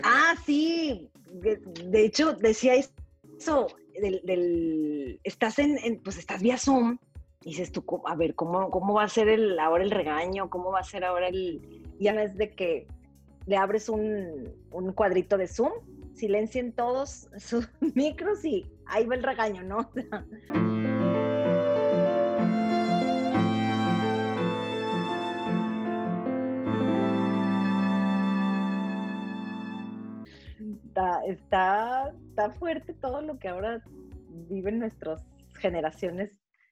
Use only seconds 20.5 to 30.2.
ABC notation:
X:1
M:3/4
L:1/8
Q:1/4=55
K:Am
V:1 name="Violin"
z d3 f2 | g2 a3 z | a6 |]
V:2 name="Upright piano"
(3A,, C A (3B A F (3A, F C | (3A,, A, A (3B A F (3A, F C | [A,,A,CEGe]6 |]
V:3 name="Cello" clef=bass
F, F, F, F, F, F, | F, F, F, F, F, F, | G,6 |]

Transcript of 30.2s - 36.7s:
está, está, está fuerte todo lo que ahora viven nuestras generaciones